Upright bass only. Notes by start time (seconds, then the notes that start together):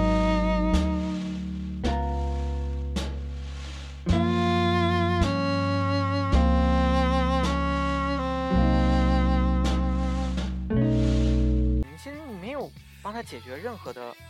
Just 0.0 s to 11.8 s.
Already playing: G#1
0.72 D2
1.84 C#2
4.09 F#2
5.20 G2
6.32 C#2
8.53 C2
10.73 B1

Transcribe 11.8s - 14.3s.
你其实你没有帮他解决任何的